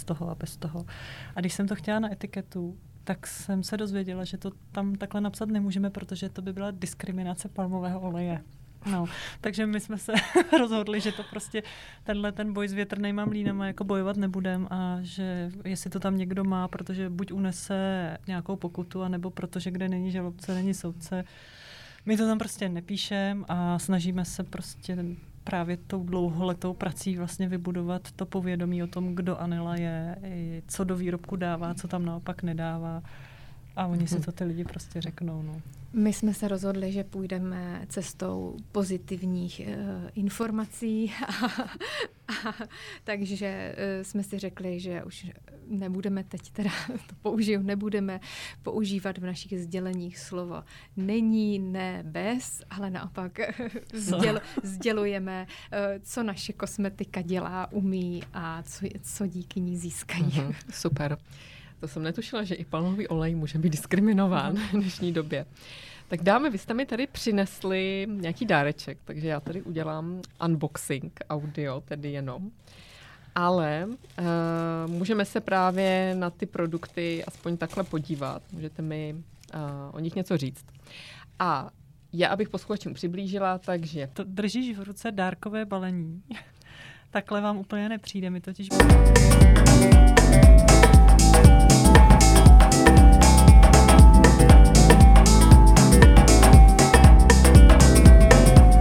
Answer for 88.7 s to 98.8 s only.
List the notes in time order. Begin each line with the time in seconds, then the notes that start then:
Already playing: D3 G3 B3 D4 F#4 G4 D5
88.80 A1 D3, cross-stick, darbuka ka, shaker
88.90 B3, kick, darbuka tek, shaker
89.06 shaker
89.16 G3, cross-stick, open hi-hat, mid tom
89.30 D4, darbuka tek, shaker
89.41 G3, kick, shaker
89.56 darbuka ka, darbuka tek, shaker
89.66 B3 D4 F#4 G4 D5, open hi-hat, mid tom, darbuka ka
89.81 G3, shaker
89.92 D4 F#5, kick, darbuka tek, shaker
90.07 shaker
90.17 G1 C4 E4 G4 A4 E5, cross-stick, open hi-hat, darbuka tek
90.32 G3 E5, mid tom, shaker
90.43 A1 E3 A3 C4 G4, kick, darbuka tek, shaker
90.58 muted conga, shaker
90.68 C4 E4 G4 A4 E5 G5, open hi-hat, darbuka tek, low conga
90.83 E4, cross-stick, darbuka ka, muted conga, high conga, shaker
90.94 kick, shaker
91.08 darbuka tek, shaker
91.19 G5, open hi-hat, muted conga
91.34 E3, darbuka tek, shaker
91.44 D4 A5, kick, mid tom, muted conga, high conga, shaker
91.49 G5
91.60 shaker
91.69 A3 C4 E4 G4 A4 E5, open hi-hat, mid tom, muted conga, high conga, darbuka tek
91.84 B1 E4 A5, high conga, shaker
91.95 A3, kick, cross-stick, darbuka tek, shaker
92.10 muted conga, darbuka ka, high conga, low conga, shaker
92.21 A1 C4 E4 G4 A4 E5 G5, open hi-hat
92.35 E4, muted conga, darbuka tek, shaker
92.46 G5, kick, low conga, shaker
92.60 muted conga, darbuka tek, shaker
92.71 C4 E4 G4 A4 E5, open hi-hat, low conga
92.86 C2 E3, cross-stick, darbuka ka, muted conga, high conga, shaker
92.97 D4, kick, darbuka tek, shaker
93.13 shaker
93.21 A3 A5, open hi-hat, muted conga, darbuka tek
93.37 E4, shaker
93.48 A3 A5, kick, muted conga, high conga, shaker
93.52 G5
93.63 darbuka ka, darbuka tek, shaker
93.73 C4 E4 G4 A4 E5, open hi-hat, mid tom, muted conga, darbuka ka, high conga
93.88 B1 E4, darbuka tek, shaker
93.99 A5, kick, shaker
94.14 C4 E4 G4 A4 E5, muted conga, high conga, shaker
94.24 C4 E4 G4 A4 E5, cross-stick, open hi-hat, darbuka tek, low conga
94.39 A1 E3 G5, mid tom, muted conga, shaker
94.49 A1 D4, kick, darbuka tek, shaker
94.65 muted conga, shaker
94.75 A3 C4 E4 G4 A4 E5 F#5, open hi-hat, low conga
94.86 E4 G5, cross-stick, darbuka ka, muted conga, darbuka tek, shaker
94.91 high conga
95.00 A3, kick, shaker
95.16 darbuka tek, shaker
95.26 A4 A5, open hi-hat, muted conga
95.41 E4 B5, shaker
95.45 A5
95.51 kick, mid tom, muted conga, high conga, darbuka tek, shaker
95.67 shaker
95.77 C4 E4 G4 A4 E5, open hi-hat, mid tom, muted conga, darbuka tek, high conga
95.91 B1 E3, high conga, shaker
96.02 D4, kick, cross-stick, shaker
96.17 darbuka ka, muted conga, darbuka tek, high conga, low conga, shaker
96.28 A1 A3 C4 E4 G4 A4 E5 F#5, open hi-hat
96.43 E4 G5, muted conga, darbuka tek, shaker
96.53 A3, kick, low conga, shaker
96.68 muted conga, shaker
96.78 C4 E4 G4 A4 E5, open hi-hat, darbuka tek, low conga
96.93 C2 E4, cross-stick, muted conga, darbuka ka, high conga, shaker
97.04 kick, darbuka tek, shaker
97.20 shaker
97.30 cross-stick, open hi-hat, muted conga
97.45 E3, darbuka tek, shaker
97.54 D4, kick, muted conga, high conga, shaker
97.70 darbuka ka, darbuka tek, shaker
97.80 C4 E4 G4 A4 E5, open hi-hat, mid tom, darbuka ka, muted conga, high conga
97.95 B1 A3, shaker
98.05 G4 E5, kick, darbuka tek, shaker
98.20 A3, muted conga, high conga, shaker
98.31 G1 B3 C4 D4 F#4 G4 D5, cross-stick, open hi-hat, darbuka tek, low conga
98.45 A3 F#5, mid tom, muted conga, shaker
98.56 A1 D3 G3 B3 D5, kick, darbuka tek, shaker
98.71 muted conga, shaker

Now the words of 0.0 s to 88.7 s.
toho a bez toho. A když jsem to chtěla na etiketu, tak jsem se dozvěděla, že to tam takhle napsat nemůžeme, protože to by byla diskriminace palmového oleje. No, takže my jsme se rozhodli, že to prostě tenhle ten boj s větrnýma mlínama jako bojovat nebudem a že jestli to tam někdo má, protože buď unese nějakou pokutu, anebo protože kde není žalobce, není soudce, my to tam prostě nepíšem a snažíme se prostě právě tou dlouholetou prací vlastně vybudovat to povědomí o tom, kdo Anela je, co do výrobku dává, co tam naopak nedává. A oni si mhm. to ty lidi prostě řeknou. No. My jsme se rozhodli, že půjdeme cestou pozitivních uh, informací, a, a, takže uh, jsme si řekli, že už nebudeme teď teda to použiju, nebudeme používat v našich sděleních slovo není, ne, bez, ale naopak sděl, sdělujeme, uh, co naše kosmetika dělá, umí a co, co díky ní získají. Uh-huh, super. To jsem netušila, že i palmový olej může být diskriminován v dnešní době. Tak dáme, vy jste mi tady přinesli nějaký dáreček, takže já tady udělám unboxing audio, tedy jenom. ale uh, můžeme se právě na ty produkty aspoň takhle podívat. Můžete mi uh, o nich něco říct. A já, abych posluchačům přiblížila, takže... To držíš v ruce dárkové balení. Takhle vám úplně nepřijde. My totiž